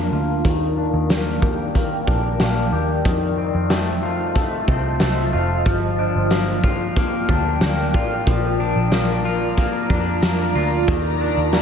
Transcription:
Already playing: F2 F3 A#3 D4 F4 A#4 F5
0.12 D2 F4
0.44 D#2 D#3 D5 G5, kick, closed hi-hat
0.77 D4
0.93 D#2
1.10 A#3, snare, closed hi-hat
1.42 G4, kick
1.75 A#3, kick, closed hi-hat
2.07 A#1 D4, kick
2.40 A#1 A#3, snare, closed hi-hat
2.73 D#2 G4
3.05 F2 D#3 F4 C5 D#5 A5, kick, closed hi-hat
3.38 C4
3.54 F2
3.70 A3, snare, closed hi-hat
4.03 F4
4.35 A3, kick, closed hi-hat
4.68 C2 C4, kick
5.00 C2 A3, snare, closed hi-hat
5.33 F1 F4
5.66 G1 F3 A#4 D5 G5, kick, closed hi-hat
5.99 D4
6.16 G1
6.30 A#3, snare, closed hi-hat
6.64 F4, kick
6.96 A#3, kick, closed hi-hat
7.29 D2 D4, kick
7.61 D2 A#3, snare, closed hi-hat
7.94 A1 F4, kick
8.27 A#1 F3 F4 A#4 A#5, kick, closed hi-hat
8.60 D4
8.76 A#1
8.91 A#3, snare, closed hi-hat
9.25 F4
9.57 A#3, kick, closed hi-hat
9.90 F2 D4, kick
10.23 F2 A#3, snare, closed hi-hat
10.55 D2 F4
10.88 D#2 D#3, kick, closed hi-hat
11.21 D4
11.37 D#2
11.52 A#3, snare, closed hi-hat

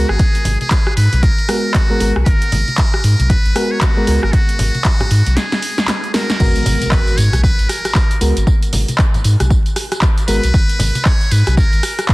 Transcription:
Already playing: F#4
0.09 G#1 G#4, cross-stick
0.19 kick, closed hi-hat
0.35 closed hi-hat
0.45 G#1, open hi-hat, high conga, low conga
0.61 G#4, closed hi-hat, high conga
0.71 kick, clap, closed hi-hat
0.87 cross-stick
0.97 G#2 B4, open hi-hat
1.12 B1, closed hi-hat, high conga
1.23 A#4, kick, closed hi-hat
1.38 closed hi-hat
1.48 G#3 B3 F#4 A#4, cross-stick, open hi-hat
1.74 F#4, kick, clap, closed hi-hat
1.90 G#3 B3 F#4 A#4
2.00 G#1 G#3 B3 F#4 A#4, open hi-hat
2.16 B1, cross-stick
2.26 G#1 A#4, kick, closed hi-hat
2.42 closed hi-hat
2.52 G#1, open hi-hat, high conga, low conga
2.68 closed hi-hat, high conga
2.78 kick, clap, closed hi-hat
2.94 cross-stick
3.04 G#2, open hi-hat
3.19 B1, closed hi-hat, high conga
3.30 B4, kick, closed hi-hat
3.45 G#1, closed hi-hat
3.55 G#3 B3 F#4 A#4, cross-stick, open hi-hat
3.71 C#5
3.81 F#4, kick, clap, closed hi-hat
3.97 G#3 B3 F#4 A#4
4.07 C#2 G#3 B3 F#4 A#4, open hi-hat
4.23 G#1 A#4, cross-stick
4.33 F#4, kick, closed hi-hat
4.49 closed hi-hat
4.59 G#1, open hi-hat, high conga, low conga
4.75 closed hi-hat, high conga
4.85 kick, clap, closed hi-hat
5.00 cross-stick, closed hi-hat, low conga
5.11 G#2, open hi-hat
5.26 B1, closed hi-hat, high conga
5.36 G#4, snare, closed hi-hat
5.52 snare, closed hi-hat
5.62 open hi-hat
5.78 snare, closed hi-hat
5.88 snare, clap, closed hi-hat
6.04 closed hi-hat
6.14 G#3 B3 F#4 A#4, snare, open hi-hat
6.30 snare, closed hi-hat
6.39 G#1 G#3 B3 F#4 A#4, kick, crash, tambourine, impact
6.56 closed hi-hat, tambourine
6.66 G#1, open hi-hat, tambourine, high conga, low conga
6.82 closed hi-hat, tambourine, high conga
6.92 B4, kick, clap, tambourine
7.08 closed hi-hat, tambourine
7.17 G#2 C#5, open hi-hat, tambourine
7.32 B1, cross-stick, closed hi-hat, tambourine, high conga
7.44 B4, kick, tambourine
7.59 G#1, closed hi-hat, tambourine
7.69 A#4, cross-stick, open hi-hat, tambourine
7.85 cross-stick, closed hi-hat, tambourine
7.95 kick, clap, tambourine
8.11 closed hi-hat, tambourine
8.21 C#2 G#3 B3 F#4 A#4, open hi-hat, tambourine
8.37 G#1, closed hi-hat, tambourine
8.47 kick, tambourine
8.63 closed hi-hat, tambourine
8.73 G#1, open hi-hat, tambourine, high conga, low conga
8.88 closed hi-hat, tambourine, high conga
8.98 kick, clap, tambourine
9.14 closed hi-hat, tambourine, low conga
9.24 G#2, open hi-hat, tambourine
9.40 B1, cross-stick, closed hi-hat, tambourine, high conga
9.50 kick, tambourine
9.66 closed hi-hat, tambourine
9.76 cross-stick, open hi-hat, tambourine
9.92 cross-stick, closed hi-hat, tambourine
10.02 kick, clap, tambourine
10.18 closed hi-hat, tambourine
10.28 G#1 G#3 B3 F#4 A#4 B4, open hi-hat, tambourine
10.43 B1, closed hi-hat, tambourine
10.54 G#1, kick, tambourine
10.69 closed hi-hat, tambourine
10.79 G#1, open hi-hat, tambourine, high conga, low conga
10.95 closed hi-hat, tambourine, high conga
11.05 C#5, kick, clap, tambourine
11.21 closed hi-hat, tambourine
11.31 G#2 B4, open hi-hat, tambourine
11.47 B1, cross-stick, closed hi-hat, tambourine, high conga
11.57 A#4, kick, tambourine
11.73 G#1, closed hi-hat, tambourine
11.83 cross-stick, open hi-hat, tambourine
11.99 cross-stick, closed hi-hat, tambourine
12.09 kick, clap, tambourine

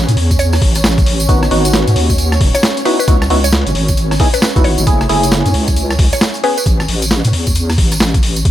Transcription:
Already playing: C#4 C#5
0.08 A2, closed hi-hat, tambourine
0.17 E2, open hi-hat
0.31 kick, closed hi-hat, tambourine
0.39 C#5, closed hi-hat, tambourine
0.52 cross-stick, open hi-hat, tambourine
0.62 A1, kick, open hi-hat
0.75 cross-stick, closed hi-hat, tambourine
0.84 snare, tambourine
0.98 kick, closed hi-hat, tambourine
1.06 open hi-hat
1.20 closed hi-hat, tambourine
1.29 G#1 B3 D#4 F#4, kick, closed hi-hat, tambourine
1.43 cross-stick, tambourine
1.51 G#1 B3 D#4 F#4, open hi-hat
1.65 closed hi-hat, tambourine
1.73 snare, tambourine
1.87 G#2, closed hi-hat, tambourine
1.96 D#2, open hi-hat
2.10 kick, closed hi-hat, tambourine
2.18 closed hi-hat, tambourine
2.32 cross-stick, tambourine
2.41 D#1, kick, open hi-hat
2.55 C#5, cross-stick, closed hi-hat, tambourine
2.63 snare, tambourine
2.77 closed hi-hat, tambourine
2.85 B3 D#4 E4 F#4 B4, open hi-hat
2.99 B4, closed hi-hat, tambourine
3.08 C#2 B3 D#4 E4 F#4, kick, closed hi-hat, tambourine
3.22 cross-stick, tambourine
3.30 C#2 B3 D#4 E4 F#4, open hi-hat
3.44 C#5, closed hi-hat, tambourine
3.53 snare, tambourine
3.67 G#1, closed hi-hat, tambourine
3.75 G#1, open hi-hat
3.88 kick, closed hi-hat, tambourine
3.97 closed hi-hat, tambourine
4.11 cross-stick, open hi-hat, tambourine
4.20 B3 D#4 E4 G#4, kick, open hi-hat
4.34 B4, cross-stick, closed hi-hat, tambourine
4.42 B4, snare, tambourine
4.56 C#2 B3 D#4 E4 F#4, kick, closed hi-hat, tambourine
4.64 G#1 C#5, open hi-hat
4.78 G#1, closed hi-hat, tambourine
4.87 F#1 A3 E4 G#4, kick, closed hi-hat, tambourine
5.01 cross-stick, tambourine
5.09 F#1 A3 E4 G#4, open hi-hat
5.23 closed hi-hat, tambourine
5.32 snare, tambourine
5.46 F#2, closed hi-hat, tambourine
5.54 C#2, open hi-hat
5.68 kick, closed hi-hat, tambourine
5.76 closed hi-hat, tambourine
5.90 cross-stick, tambourine
5.99 C#2, kick, open hi-hat
6.13 C#5, cross-stick, closed hi-hat, tambourine
6.21 snare, tambourine
6.34 closed hi-hat, tambourine
6.44 B3 C#4 G#4 B4, open hi-hat
6.58 B4, closed hi-hat, tambourine
6.66 A1, kick, closed hi-hat, tambourine
6.80 cross-stick, tambourine
6.88 A1, open hi-hat
7.02 closed hi-hat, tambourine
7.11 snare, tambourine
7.24 A2, closed hi-hat, tambourine
7.33 E2, open hi-hat
7.47 kick, closed hi-hat, tambourine
7.55 closed hi-hat, tambourine
7.69 cross-stick, open hi-hat, tambourine
7.78 A1, kick, open hi-hat
7.92 cross-stick, closed hi-hat, tambourine
8.00 snare, tambourine
8.14 kick, closed hi-hat, tambourine
8.23 open hi-hat
8.36 closed hi-hat, tambourine
8.45 G#1, kick, closed hi-hat

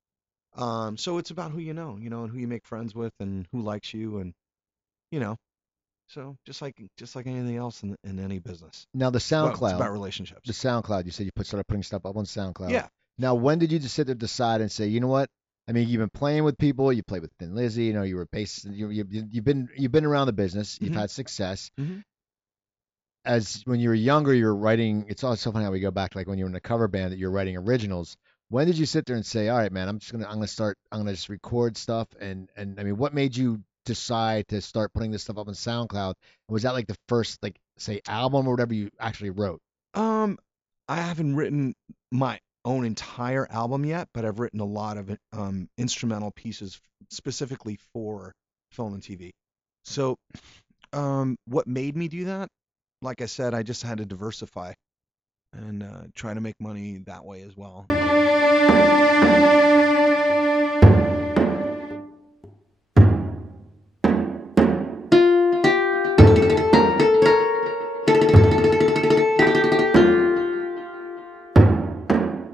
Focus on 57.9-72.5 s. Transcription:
Already playing: D4 D5
58.15 darbuka ka
58.69 darbuka tek, frame drum
59.22 darbuka tek, frame drum
59.77 darbuka ka
60.30 darbuka ka
60.82 frame drum, darbuka dum
61.36 darbuka tek, frame drum
61.64 darbuka ka
61.91 darbuka ka
62.44 darbuka ka
62.97 frame drum, darbuka dum
64.04 darbuka tek, frame drum
64.57 darbuka tek, frame drum
65.12 F4
65.64 G4
66.18 A4, frame drum, darbuka dum
66.27 A4
66.36 A4
66.42 A4
66.50 A4
66.57 A4
66.73 A#4, darbuka tek, frame drum
67.00 A4
67.22 A#4 C#5
67.27 darbuka ka
68.08 A4
68.15 A4
68.21 A4
68.29 A4
68.34 A4, frame drum, darbuka dum
68.44 A4
68.51 A4
68.58 A4
68.64 A4
68.72 A4
68.80 A4
68.88 A4
68.96 A4
69.03 A4
69.10 A4
69.17 A4
69.39 G4, darbuka tek
69.47 G4
69.55 G4
69.64 G4
69.72 G4
69.79 G4
69.94 F4, darbuka tek, frame drum
71.56 frame drum, darbuka dum
72.10 darbuka tek, frame drum

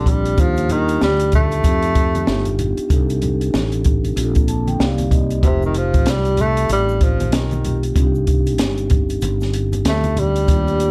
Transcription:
Already playing: A#1 D3 G3 C4 D4 F4 G4
0.06 G3, kick, closed hi-hat
0.25 closed hi-hat
0.36 D#2 F3 G3 D4 D#4 F4 G4, kick, closed hi-hat, shaker
0.57 closed hi-hat, shaker
0.69 D#3, closed hi-hat, low conga, shaker
0.88 closed hi-hat, shaker
1.01 D2 G3, snare, shaker
1.20 closed hi-hat, shaker
1.32 A3, kick, closed hi-hat, low conga, shaker
1.51 closed hi-hat, high conga, shaker
1.63 F2 A3 C4 D#4 F4 G4, kick, closed hi-hat, shaker
1.82 closed hi-hat, shaker
1.95 kick, closed hi-hat, shaker
2.15 closed hi-hat, high conga, shaker
2.26 G1 B3 D4 D#4 F4 G4, snare, shaker
2.45 closed hi-hat, high conga, shaker
2.59 closed hi-hat, low conga, shaker
2.77 closed hi-hat, shaker
2.89 C2 C4 D4 D#4 G4 A4, kick, closed hi-hat, shaker
3.10 closed hi-hat, shaker
3.22 closed hi-hat, low conga, shaker
3.41 closed hi-hat, shaker
3.54 A1, snare, shaker
3.72 closed hi-hat, shaker
3.84 kick, closed hi-hat, low conga, shaker
4.04 closed hi-hat, high conga, shaker
4.16 A#1 A#3 C4 D4 F4 G4, closed hi-hat, shaker
4.24 A4
4.35 kick, closed hi-hat, shaker
4.48 A5, closed hi-hat, shaker
4.67 G5, closed hi-hat, high conga, shaker
4.79 C2 A#3 C4 D#4 G4 D5 F5, snare, shaker
4.98 closed hi-hat, high conga, shaker
5.11 D#5, kick, closed hi-hat, low conga, shaker
5.30 closed hi-hat, shaker
5.42 F1 B2 A3 C4 D#4 F4 G4, kick, closed hi-hat, shaker
5.46 C3
5.62 D#3, shaker
5.74 F3, closed hi-hat, shaker
5.94 kick, closed hi-hat, shaker
6.06 C2, snare, closed hi-hat, shaker
6.10 G3
6.25 closed hi-hat, shaker
6.37 A3, closed hi-hat, low conga, shaker
6.57 closed hi-hat, shaker
6.69 A1 G3, closed hi-hat, shaker
6.89 shaker
7.01 F3, kick, closed hi-hat, shaker
7.20 closed hi-hat, high conga, shaker
7.32 B1 D#3, snare, closed hi-hat, shaker
7.51 closed hi-hat, high conga, shaker
7.64 A3 C4 D#4 F4 G4, closed hi-hat, low conga, shaker
7.83 closed hi-hat, shaker
7.95 C2 G3 C4 D4 D#4 F4, kick, closed hi-hat, shaker
8.03 G4
8.15 shaker
8.27 kick, closed hi-hat, shaker
8.46 closed hi-hat, shaker
8.58 G1, snare, closed hi-hat, shaker
8.78 closed hi-hat, shaker
8.90 kick, closed hi-hat, low conga, shaker
9.09 closed hi-hat, shaker
9.21 G1, closed hi-hat, shaker
9.41 snare, shaker
9.53 closed hi-hat, shaker
9.73 closed hi-hat, high conga, shaker
9.85 D2 A3, snare, closed hi-hat, shaker
10.04 closed hi-hat, high conga, shaker
10.17 G3, closed hi-hat, low conga, shaker
10.36 closed hi-hat, shaker
10.47 D#2 G3 A3 D4 F4 G4, kick, closed hi-hat, shaker
10.67 closed hi-hat, shaker
10.80 closed hi-hat, shaker

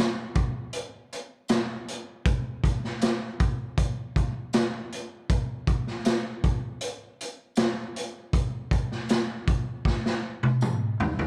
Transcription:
0.35 kick, closed hi-hat
0.73 closed hi-hat
1.12 closed hi-hat
1.48 snare, closed hi-hat, tambourine
1.88 closed hi-hat
2.26 kick, closed hi-hat
2.64 kick, closed hi-hat
2.84 snare
3.01 snare, closed hi-hat, tambourine
3.40 kick, closed hi-hat
3.77 kick, closed hi-hat
4.16 kick, closed hi-hat
4.53 snare, closed hi-hat, tambourine
4.92 closed hi-hat
5.30 kick, closed hi-hat
5.67 kick, closed hi-hat
5.87 snare
6.05 snare, closed hi-hat, tambourine
6.44 kick, closed hi-hat
6.81 closed hi-hat
7.21 closed hi-hat
7.56 snare, closed hi-hat, tambourine
7.96 closed hi-hat
8.33 kick, closed hi-hat
8.71 kick, closed hi-hat
8.92 snare
9.09 snare, closed hi-hat, tambourine
9.47 kick, closed hi-hat
9.85 kick, snare
10.06 snare
10.43 high tom
10.61 mid tom, tambourine
11.00 floor tom
11.19 floor tom

